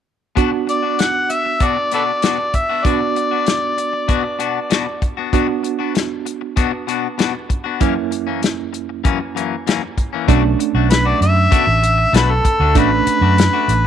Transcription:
0.35 B2 B3 D4 F#4, kick, closed hi-hat
0.52 muted clean electric guitar stroke
0.67 D5, muted clean electric guitar stroke, closed hi-hat
0.82 B3 D4 F#4
0.98 F#5, muted clean electric guitar stroke, snare, closed hi-hat
1.30 E5, muted clean electric guitar stroke, closed hi-hat
1.45 muted clean electric guitar stroke
1.60 B2 B3 D4 F#4, kick, closed hi-hat
1.64 D5
1.77 muted clean electric guitar stroke
1.91 B2 B3 D4 F#4 A4 B4 D5, closed hi-hat
2.22 B2 B3 D4 F#4, snare, closed hi-hat
2.38 muted clean electric guitar stroke
2.54 E5, muted clean electric guitar stroke, kick, closed hi-hat
2.69 B3 D4 F#4
2.85 B2 B3 D4 F#4 D5, kick, closed hi-hat
3.01 muted clean electric guitar stroke
3.16 muted clean electric guitar stroke, closed hi-hat
3.31 B3 D4 F#4
3.46 muted clean electric guitar stroke, snare, closed hi-hat
3.78 muted clean electric guitar stroke, closed hi-hat
3.93 muted clean electric guitar stroke
4.08 B2 B3 D4 F#4, kick, closed hi-hat
4.24 muted clean electric guitar stroke
4.39 B2 B3 D4 F#4, closed hi-hat
4.70 B2 B3 D4 F#4, snare, closed hi-hat
4.86 muted clean electric guitar stroke
5.02 muted clean electric guitar stroke, kick, closed hi-hat
5.17 B3 D4 F#4
5.33 B2 B3 D4 F#4, kick, closed hi-hat
5.48 muted clean electric guitar stroke
5.63 muted clean electric guitar stroke, closed hi-hat
5.79 B3 D4 F#4
5.94 muted clean electric guitar stroke, snare, closed hi-hat
6.25 muted clean electric guitar stroke, closed hi-hat
6.41 muted clean electric guitar stroke
6.56 B2 B3 D4 F#4, kick, closed hi-hat
6.72 muted clean electric guitar stroke
6.87 B2 B3 D4 F#4, closed hi-hat
7.18 B2 B3 D4 F#4, snare, closed hi-hat
7.34 muted clean electric guitar stroke
7.49 muted clean electric guitar stroke, kick, closed hi-hat
7.64 B3 D4 F#4
7.80 F#2 E3 A#3 C#4 E4, kick, closed hi-hat
7.95 muted clean electric guitar stroke
8.11 muted clean electric guitar stroke, closed hi-hat
8.27 E3 A#3 C#4
8.42 muted clean electric guitar stroke, snare, closed hi-hat
8.73 muted clean electric guitar stroke, closed hi-hat
8.89 muted clean electric guitar stroke
9.04 F#2 E3 A#3 C#4, kick, closed hi-hat
9.20 muted clean electric guitar stroke
9.35 F#2 E3 A#3 C#4, closed hi-hat
9.67 F#2 E3 A#3 C#4, snare, closed hi-hat
9.83 muted clean electric guitar stroke
9.98 muted clean electric guitar stroke, kick, closed hi-hat
10.13 E3 A#3 C#4
10.28 B1 B2 A3 C#4 D4 F#4, kick, closed hi-hat
10.44 muted clean electric guitar stroke
10.59 muted clean electric guitar stroke, closed hi-hat
10.74 B1 A3 D4 F#4
10.90 B4, muted clean electric guitar stroke, snare, closed hi-hat
11.05 A3 D4 F#4 D5
11.21 F#2 E5, closed hi-hat
11.36 muted clean electric guitar stroke
11.51 B2 A3 D4 F#4, kick, closed hi-hat
11.67 A1, muted clean electric guitar stroke
11.83 muted clean electric guitar stroke, closed hi-hat
11.98 muted clean electric guitar stroke
12.13 B1 B2 A3 D4 F#4 B4, snare, closed hi-hat
12.31 A4
12.44 muted clean electric guitar stroke, kick, closed hi-hat
12.60 D2 A3 D4 F#4
12.75 A1 B2 A3 C#4 D4 F#4 B4, kick, closed hi-hat
12.92 muted clean electric guitar stroke
13.07 muted fingered electric bass stroke, muted clean electric guitar stroke, closed hi-hat
13.21 F#2 A3 D4 F#4
13.38 muted clean electric guitar stroke, snare, closed hi-hat
13.53 A3 D4 F#4
13.68 A1, closed hi-hat

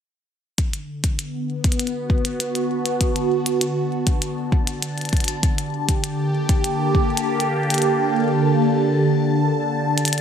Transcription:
0.58 D3, kick, closed hi-hat
0.73 closed hi-hat
1.03 B3, kick, closed hi-hat
1.19 closed hi-hat
1.64 kick, closed hi-hat
1.72 F#4, closed hi-hat
1.80 closed hi-hat
1.87 closed hi-hat
2.10 kick
2.25 closed hi-hat
2.40 A5, closed hi-hat
2.55 closed hi-hat
2.86 closed hi-hat
3.01 kick, closed hi-hat
3.16 closed hi-hat
3.46 closed hi-hat
3.61 closed hi-hat
4.07 kick, closed hi-hat
4.22 closed hi-hat
4.52 kick
4.67 closed hi-hat
4.83 closed hi-hat
4.98 closed hi-hat
5.01 closed hi-hat
5.05 closed hi-hat
5.09 closed hi-hat
5.13 kick, closed hi-hat
5.17 closed hi-hat
5.20 closed hi-hat
5.24 closed hi-hat
5.28 closed hi-hat
5.43 kick, closed hi-hat
5.58 closed hi-hat
5.63 G4
5.89 kick, closed hi-hat
6.04 closed hi-hat
6.10 A#3
6.49 kick, closed hi-hat
6.64 closed hi-hat
6.95 kick
7.17 closed hi-hat
7.40 closed hi-hat
7.70 closed hi-hat
7.74 closed hi-hat
7.78 closed hi-hat
7.82 closed hi-hat
9.98 closed hi-hat
10.05 closed hi-hat
10.08 closed hi-hat
10.13 closed hi-hat

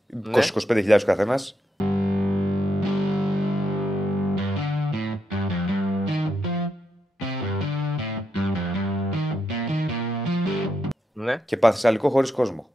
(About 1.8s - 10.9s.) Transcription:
Already playing: G2 D3 G3 D4
2.83 G2 D3 G3
4.38 G2
4.56 D3
4.93 A2
5.13 muted overdriven electric guitar stroke
5.32 G2
5.50 F2
5.69 G2
6.08 D#3
6.26 G2
6.44 F3
7.21 C3
7.40 G2
7.61 D3
7.99 A2
8.17 muted overdriven electric guitar stroke
8.35 G2
8.55 F2
8.75 G2
9.13 D#3
9.31 G2
9.50 A#2
9.69 D#3
9.89 A#2
10.27 F3
10.46 G2 D3 G3
10.65 G2 D3
10.84 G2 D3

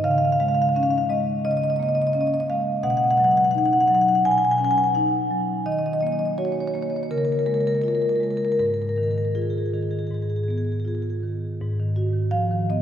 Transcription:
0.04 C#3 F5
0.11 F5
0.18 F5
0.25 F5
0.32 F5
0.40 G#3 F5
0.48 F5
0.55 F5
0.62 F5
0.69 F5
0.76 C#4 F5
0.83 F5
0.91 F5
0.98 F5
1.10 G#3 D#5
1.45 C#3 D#5
1.51 D#5
1.57 D#5
1.64 D#5
1.70 D#5
1.76 A#3 D#5
1.83 D#5
1.89 D#5
1.95 D#5
2.02 D#5
2.07 D#5
2.13 C#4 D#5
2.21 D#5
2.27 D#5
2.34 D#5
2.40 D#5
2.50 G#3 F5
2.83 B2 F#5
2.90 F#5
2.97 F#5
3.04 F#5
3.11 F#5
3.17 F#3 F#5
3.24 F#5
3.31 F#5
3.37 F#5
3.44 F#5
3.51 D#4 F#5
3.58 F#5
3.66 F#5
3.73 F#5
3.81 F#5
3.88 F#3 F#5
3.95 F#5
4.01 F#5
4.08 F#5
4.15 F#5
4.25 B2 G#5
4.31 G#5
4.38 G#5
4.45 G#5
4.51 G#5
4.58 C#4 G#5
4.64 G#5
4.71 G#5
4.78 G#5
4.84 G#5
4.95 D#4 F#5
5.30 F#3
5.66 D#3 D#5
5.72 D#5
5.79 D#5
5.86 D#5
5.93 D#5
6.01 A#3 D#5
6.07 D#5
6.12 D#5
6.19 D#5
6.25 D#5
6.38 F#4 C#5
6.45 C#5
6.52 C#5
6.60 C#5
6.68 C#5
6.74 A#3 C#5
6.83 C#5
6.90 C#5
6.96 C#5
7.03 C#5
7.11 C#3 A#4
7.18 A#4
7.25 A#4
7.32 A#4
7.39 A#4
7.46 G#3 A#4
7.54 A#4
7.61 A#4
7.67 A#4
7.75 A#4
7.82 F4 A#4
7.88 A#4
7.95 A#4
8.02 A#4
8.09 A#4
8.15 A#4
8.20 G#3 A#4
8.31 A#4
8.37 A#4
8.45 A#4
8.52 A#4
8.59 G#2 A#4
8.66 A#4
8.74 A#4
8.82 A#4
8.89 A#4
8.96 D#3 A#4
9.03 A#4
9.11 A#4
9.18 A#4
9.25 A#4
9.35 F4 G#4
9.42 G#4
9.50 G#4
9.58 G#4
9.66 G#4
9.74 D#3 G#4
9.83 G#4
9.91 G#4
9.99 G#4
10.07 G#4
10.11 G#2 G#4
10.22 G#4
10.30 G#4
10.36 G#4
10.44 G#4
10.48 B3 G#4
10.58 G#4
10.65 G#4
10.72 G#4
10.80 G#4
10.85 F4 G#4
10.95 G#4
11.02 G#4
11.10 G#4
11.23 D#3
11.61 G#2
11.79 D#3
11.96 F#4
12.13 D#3
12.31 F3 F5
12.51 D#3
12.70 B3 D#5

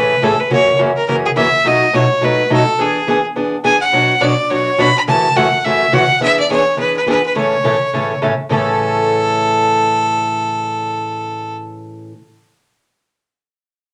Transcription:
Already playing: A2 C#3 E3 A3 C#4 G#4 B4
0.22 A2 C#3 E3 A3 C#4 G#4 A4
0.40 B4
0.50 F#2 C#3 E3 A#3 C#4 F#4 C#5
0.79 F#2 C#3 E3 A#3 C#4 F#4
0.97 A#4
1.08 F#2 C#3 E3 A#3 C#4 F#4 A#4
1.26 G#4
1.36 F#2 C#3 E3 A#3 C#4 F#4 E5
1.64 B2 F#3 A3 D#4 F#4 D#5
1.93 B2 F#3 A3 D#4 F#4 C#5
2.21 B2 F#3 A3 D#4 F#4 B4
2.50 B2 F#3 A3 D#4 F#4 A4
2.78 E3 B3 D4 G#4
3.07 E3 B3 D4 G#4
3.36 E3 B3 D4 G#4
3.64 E3 B3 D4 G#4 G#5
3.81 F#5
3.92 B2 F#3 B3 D4 F#4 C#5
4.21 B2 F#3 B3 D4 F#4 C#5 D5
4.49 B2 F#3 B3 D4 F#4 C#5
4.78 B2 F#3 B3 D4 F#4 C#5 B5
4.97 B5
5.07 F#2 C#3 E3 A3 C#4 F#4 A5
5.36 F#2 C#3 E3 A3 C#4 F#4 F#5
5.65 F#2 C#3 E3 A3 C#4 F#4 E5
5.92 F#2 C#3 E3 A3 C#4 F#4 F#5
6.20 E3 B3 D4 G#4 E5
6.39 D5
6.50 E3 B3 D4 G#4 C#5
6.77 E3 B3 D4 G#4 B4
6.97 B4
7.06 E3 B3 D4 G#4 B4
7.26 B4
7.35 A2 C#3 E3 A3 C#4 A4 C#5
7.64 A2 C#3 E3 A3 C#4 A4
7.93 A2 C#3 E3 A3 C#4 A4
8.22 A2 C#3 E3 A3 C#4 A4
8.49 A2 C#3 E3 A3 C#4 A4

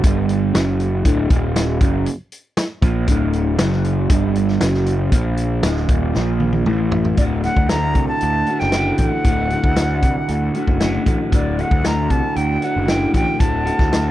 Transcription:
0.04 G1 G2 D3 G3, kick, closed hi-hat
0.29 closed hi-hat
0.53 F#1 F#2 C#3 F#3, snare, closed hi-hat
0.80 closed hi-hat
1.04 D1 D2 A2 D3, kick, closed hi-hat
1.29 D#1 D#2 A#2 D#3, kick, closed hi-hat
1.56 snare, closed hi-hat
1.80 F#1 F#2 C#3 F#3, kick, closed hi-hat
2.06 closed hi-hat
2.32 closed hi-hat
2.57 snare, closed hi-hat
2.82 A#1 A#2 F3 A#3, kick, closed hi-hat
3.08 D1 D2 A2 D3, kick, closed hi-hat
3.33 closed hi-hat
3.58 F#1 F#2 C#3 F#3, snare, closed hi-hat
3.72 snare
3.84 closed hi-hat
4.10 G1 G2 D3 G3, kick, closed hi-hat
4.35 closed hi-hat
4.48 snare
4.61 F#1 F#2 C#3 F#3, snare, closed hi-hat
4.74 snare
4.86 closed hi-hat
5.12 A#1 A#2 F3 A#3, kick, closed hi-hat
5.37 closed hi-hat
5.63 D1 D2 A2 D3, snare, closed hi-hat
5.76 snare
5.89 D#1 D#2 A#2 D#3, kick, closed hi-hat
6.14 A#1 A#2 F3 A#3, snare
6.40 high tom
6.53 high tom
6.66 A1 A2 E3 A3, mid tom
6.92 floor tom
7.05 floor tom
7.17 D1 D2 A2 D3 A3 F#4 D5, kick, closed hi-hat
7.43 D3 A3 F#4 F#5, snare, closed hi-hat
7.56 D2, kick
7.69 A2 D3 A3 F#4 A#5, snare, closed hi-hat
7.95 C2, kick, closed hi-hat
8.08 A5
8.21 D2, closed hi-hat
8.46 D3 A3 F#4, closed hi-hat
8.60 F#1 G5, snare
8.72 D2 A2 D3 A3 F#4, snare, closed hi-hat
8.98 A1 D3 A3 F#4 G5, kick, closed hi-hat
9.09 F#5
9.24 D1 D2 A2 D3 A3 F#4, kick, closed hi-hat
9.50 D3 A3 F#4, closed hi-hat
9.64 D2, kick
9.76 A2 D3 A3 F#4, snare, closed hi-hat
10.02 C2, kick, closed hi-hat
10.28 D2, closed hi-hat
10.54 D3 A3 F#4, closed hi-hat
10.67 F#1, kick
10.80 D2 A2 D3 A3 F#4, snare, closed hi-hat
11.05 A1 D3 A3 F#4, kick, closed hi-hat
11.32 D1 D2 A2 D3 A3 F#4 D5, kick, closed hi-hat
11.58 D3 A3 F#4 F#5, closed hi-hat
11.71 D2, kick
11.83 A2 D3 A3 F#4 A#5, snare, closed hi-hat
12.10 C2 A5, kick, closed hi-hat
12.36 D2 G5, closed hi-hat
12.62 D3 A3 F#4 F#5, closed hi-hat
12.76 F#1
12.87 D2 A2 D3 A3 F#4 G5, snare, closed hi-hat
13.14 A1 D3 A3 F#4 G5, kick, closed hi-hat
13.39 D1 D2 A2 D3 A3 F#4 A5, kick, closed hi-hat
13.65 D3 A3 F#4, closed hi-hat
13.79 D2, kick, snare
13.92 A2 D3 A3 F#4, snare, closed hi-hat

